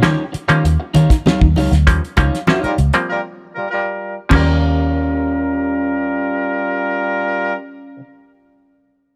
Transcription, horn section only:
2.64 2.73 G3 medium
2.64 2.74 F4 medium
2.64 2.73 A#4 loud
3.09 3.19 G3 medium
3.09 3.19 F4 medium
3.09 3.19 A#4 medium
3.55 3.66 G3 medium
3.55 3.65 F4 medium
3.55 3.65 A#4 medium
3.71 4.15 G3 medium
3.71 4.14 F4 medium
3.71 4.14 A#4 loud
4.33 7.53 G3 medium
4.33 7.53 F4 medium
4.33 7.53 A#4 medium

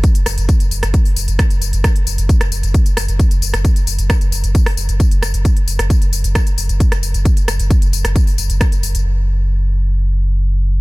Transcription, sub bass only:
0.26 0.37 F#1 loud
0.38 0.49 F#1 medium
0.60 0.71 F#1 medium
0.71 0.82 F#1 loud
0.83 0.94 F#1 medium
1.16 1.27 F#1 loud
1.28 1.39 F#1 medium
1.51 1.61 F#1 medium
1.62 1.73 F#1 loud
1.73 1.84 F#1 medium
2.07 2.18 F#1 loud
2.18 2.29 F#1 medium
2.41 2.51 F#1 medium
2.52 2.63 F#1 loud
2.63 2.74 F#1 medium
2.97 3.08 F#1 loud
3.08 3.19 F#1 medium
3.31 3.42 F#1 medium
3.42 3.53 F#1 loud
3.54 3.64 F#1 medium
3.87 3.98 F#1 loud
3.99 4.09 F#1 medium
4.21 4.32 F#1 medium
4.32 4.43 F#1 loud
4.44 4.55 F#1 medium
4.77 4.88 F#1 loud
4.89 5.00 F#1 medium
5.11 5.22 F#1 medium
5.22 5.33 F#1 loud
5.34 5.45 F#1 medium
5.67 5.78 F#1 loud
5.79 5.90 F#1 medium
6.02 6.12 F#1 medium
6.13 6.24 F#1 loud
6.24 6.35 F#1 medium
6.58 6.69 F#1 loud
6.69 6.80 F#1 medium
6.92 7.02 F#1 medium
7.03 7.14 F#1 loud
7.14 7.25 F#1 medium
7.48 7.59 F#1 loud
7.59 7.70 F#1 medium
7.82 7.92 F#1 medium
7.93 8.04 F#1 loud
8.05 8.15 F#1 medium
8.38 8.49 F#1 loud
8.50 8.61 F#1 medium
8.72 8.83 F#1 medium
8.83 8.94 F#1 loud
8.95 9.05 F#1 medium
9.06 10.80 F#1 medium

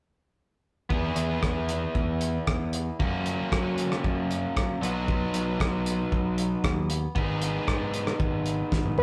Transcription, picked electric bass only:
0.90 1.11 E2 medium
1.16 1.37 E2 medium
1.95 2.37 E2 medium
2.47 2.89 E2 medium
3.00 3.41 F#2 medium
3.52 3.93 F#3 medium
4.04 4.46 F#2 medium
4.56 4.77 F#2 medium
4.82 5.24 B1 medium
5.34 5.54 B1 medium
5.60 6.01 B1 medium
6.12 6.53 B1 medium
6.64 7.05 D#2 medium
7.16 7.57 G#1 medium
7.68 8.09 G#2 medium
8.20 8.61 G#1 medium
8.72 9.03 G#1 medium

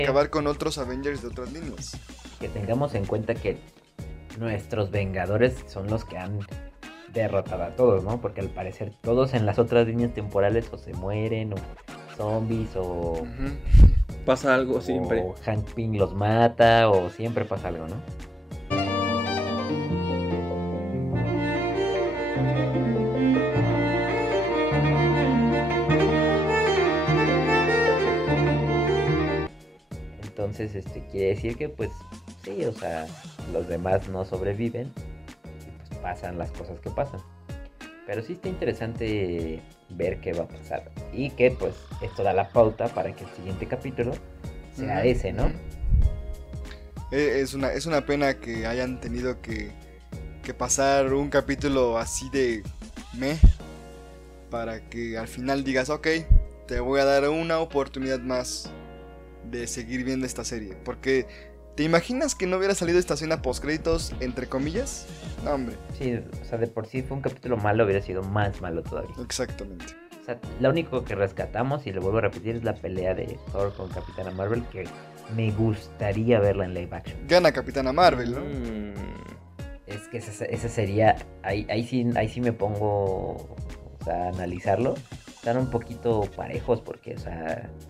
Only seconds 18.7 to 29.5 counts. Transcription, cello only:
19.07 19.38 A#3 medium
19.49 19.79 A#3 medium
20.31 20.39 D#3 medium
20.52 20.76 F3 medium
20.74 20.97 G3 medium
20.95 21.14 F3 soft
21.15 21.19 D4 medium
21.26 21.35 F4 medium
21.36 21.57 D4 medium
21.56 21.74 F4 medium
21.75 21.97 G4 medium
21.95 22.08 F4 medium
22.06 22.13 D#4 medium
22.13 22.36 D4 medium
22.35 22.44 C4 medium
22.45 22.53 D4 medium
22.54 22.62 D#4 medium
22.73 22.78 C4 medium
22.84 22.94 A#3 medium
22.94 23.02 A3 medium
23.14 23.35 C4 medium
23.34 23.52 D#4 medium
23.52 23.63 D4 medium
23.63 23.73 F4 medium
23.72 24.12 D4 medium
24.10 24.33 A4 medium
24.31 24.41 G4 medium
24.42 24.46 F4 medium
24.51 24.71 D#4 medium
24.72 24.76 D4 loud
24.84 24.87 D#4 medium
24.93 25.12 F4 medium
25.13 25.25 D4 loud
25.24 25.35 C4 medium
25.33 25.51 A#3 medium
25.51 25.59 D4 medium
25.70 25.78 F4 medium
25.90 25.94 D#4 loud
25.99 26.03 G4 medium
26.08 26.46 D#4 loud
26.47 26.68 A4 loud
26.66 26.79 G4 medium
26.78 26.87 F4 medium
26.86 27.05 D#4 loud
27.06 27.10 F4 loud
27.16 27.25 A4 medium
27.26 27.34 F4 loud
27.45 27.66 A4 loud
27.67 27.87 A#4 loud
27.86 27.97 A4 medium
27.98 28.02 G4 medium
28.06 28.14 F4 medium
28.27 28.35 D4 medium
28.36 28.40 F4 medium
28.46 28.54 D4 medium
28.66 28.89 F4 medium
28.87 29.08 G4 medium
29.07 29.20 F4 medium
29.18 29.26 D#4 medium
29.27 29.35 D4 medium

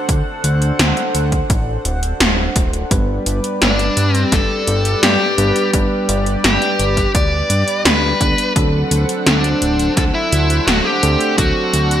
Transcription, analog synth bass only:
0.09 0.23 D2 medium
0.44 0.72 D2 medium
0.79 0.93 D2 medium
1.15 1.43 D2 medium
1.50 1.78 A1 medium
1.85 2.13 D1 medium
2.20 2.48 D1 medium
2.56 2.84 D1 loud
2.91 3.19 G1 loud
3.26 3.40 G1 medium
3.62 3.90 G1 loud
3.97 4.25 G2 medium
4.32 4.46 G1 medium
4.67 4.95 G1 medium
5.03 5.17 G2 loud
5.38 5.52 G1 loud
5.74 5.87 G1 loud
6.09 6.37 G1 loud
6.44 6.58 G1 medium
6.79 7.07 G1 medium
7.15 7.43 D2 medium
7.50 7.64 G2 medium
7.85 8.13 D2 loud
8.21 8.35 D2 medium
8.56 8.84 D2 loud
8.91 9.05 D2 medium
9.26 9.54 D2 medium
9.62 9.90 D1 medium
9.97 10.11 D2 medium
10.32 10.60 D2 loud
10.67 10.81 D1 loud
11.03 11.17 D2 loud
11.38 11.52 D2 loud
11.73 12.00 D2 loud

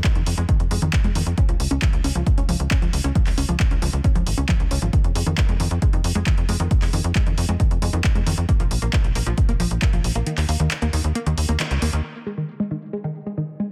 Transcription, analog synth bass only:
0.15 0.24 F2 medium
0.27 0.35 F2 loud
0.38 0.46 F2 medium
0.60 0.68 F2 medium
0.71 0.79 F2 loud
0.82 0.90 F2 medium
1.04 1.12 F2 medium
1.15 1.24 F2 loud
1.27 1.35 F2 medium
1.49 1.57 C#2 medium
1.60 1.68 C#2 medium
1.71 1.79 C#2 medium
1.93 2.01 C#2 medium
2.04 2.12 C#2 loud
2.15 2.24 C#2 medium
2.38 2.46 C#2 medium
2.49 2.57 C#2 loud
2.60 2.68 C#2 medium
2.82 2.90 C#2 medium
2.93 3.01 C#2 loud
3.04 3.12 C#2 medium
3.27 3.35 C#2 medium
3.38 3.46 C#2 loud
3.49 3.57 C#2 medium
3.71 3.79 C#2 medium
3.82 3.90 C#2 loud
3.93 4.01 C#2 medium
4.15 4.24 C#2 medium
4.27 4.35 G#1 loud
4.38 4.46 C#2 medium
4.60 4.68 C#2 medium
4.71 4.79 C#2 loud
4.82 4.90 G#1 medium
5.04 5.12 F2 medium
5.15 5.24 F2 loud
5.27 5.35 F2 medium
5.49 5.57 F2 medium
5.60 5.68 F2 loud
5.71 5.79 F2 medium
5.93 6.01 F2 medium
6.04 6.12 F2 medium
6.15 6.24 F2 medium
6.38 6.46 F2 medium
6.49 6.57 F2 medium
6.60 6.68 F2 medium
6.82 6.90 F2 medium
6.93 7.01 F2 loud
7.04 7.12 F2 medium
7.27 7.35 F2 medium
7.38 7.46 F2 loud
7.49 7.57 F2 medium
7.71 7.79 F2 medium
7.82 7.90 F2 loud
7.93 8.01 F2 medium
8.15 8.24 F2 medium
8.27 8.35 F2 loud
8.38 8.46 F2 medium
8.60 8.68 A#1 medium
8.71 8.79 A#1 loud
8.82 8.90 A#1 medium
9.04 9.12 A#1 medium
9.15 9.24 A#1 loud
9.27 9.35 A#1 medium
9.49 9.57 A#1 medium
9.60 9.68 A#1 loud
9.71 9.79 A#1 medium
9.93 10.01 A#1 medium
10.04 10.13 A#1 loud
10.15 10.24 A#1 medium
10.38 10.46 D#2 medium
10.49 10.57 D#2 loud
10.60 10.68 D#2 medium
10.82 10.90 D#2 medium
10.93 11.01 D#2 loud
11.04 11.12 D#2 medium
11.27 11.35 D#2 medium
11.38 11.46 D#2 loud
11.49 11.57 D#2 medium
11.71 11.79 C#2 medium
11.82 11.90 D#2 loud
11.93 12.01 D#2 medium

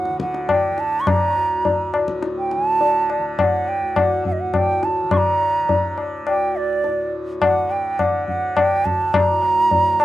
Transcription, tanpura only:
0.00 1.33 D2 soft
0.00 1.95 A2 medium
0.00 0.10 D3 soft
0.10 0.71 D3 medium
0.71 2.57 D3 medium
1.34 3.80 D2 medium
1.95 4.42 A2 medium
2.57 3.18 D3 medium
3.18 5.03 D3 medium
3.80 6.26 D2 medium
4.43 6.86 A2 medium
5.03 5.65 D3 medium
5.65 7.48 D3 medium
6.26 8.69 D2 medium
6.87 9.30 A2 soft
7.48 8.09 D3 medium
8.09 9.92 D3 medium
8.70 10.05 D2 soft
9.30 10.05 A2 medium
9.92 10.05 D3 medium

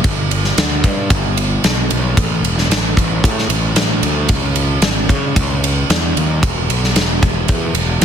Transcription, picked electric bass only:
0.04 0.51 G1 medium
0.58 0.81 D2 medium
0.84 1.08 G2 medium
1.10 1.57 G1 medium
1.64 1.88 B1 medium
1.92 2.15 B1 medium
2.17 2.41 A1 medium
2.43 2.67 E1 medium
2.69 2.93 A1 medium
2.97 3.21 A1 medium
3.23 3.47 A2 medium
3.49 3.73 A1 medium
3.75 3.99 A1 medium
4.03 4.27 D2 medium
4.29 4.77 C#2 medium
4.81 5.06 G#1 medium
5.09 5.33 C#3 medium
5.36 5.83 C#2 medium
5.90 6.13 E2 medium
6.16 6.40 D#2 medium
6.43 6.67 E1 medium
6.69 6.93 B1 medium
6.96 7.20 E1 medium
7.22 7.46 E1 medium
7.49 7.73 E2 medium
7.74 7.99 E1 medium
8.01 8.04 E1 medium

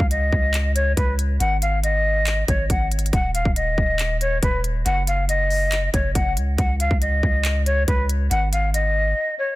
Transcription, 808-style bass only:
0.00 0.31 C#2 loud
0.33 0.95 C#2 loud
0.97 1.39 C#2 loud
1.40 2.44 G#1 loud
2.48 2.69 G#1 loud
2.70 3.11 G#1 loud
3.13 3.44 D#1 loud
3.45 3.77 D#1 loud
3.78 4.40 D#1 loud
4.43 4.84 D#1 loud
4.86 5.90 F#1 loud
5.94 6.14 F#1 loud
6.15 6.38 F#1 loud
6.37 6.57 C#2 loud
6.58 6.90 C#2 loud
6.91 7.22 C#2 loud
7.23 7.85 C#2 loud
7.88 8.29 C#2 loud
8.31 9.14 G#1 loud

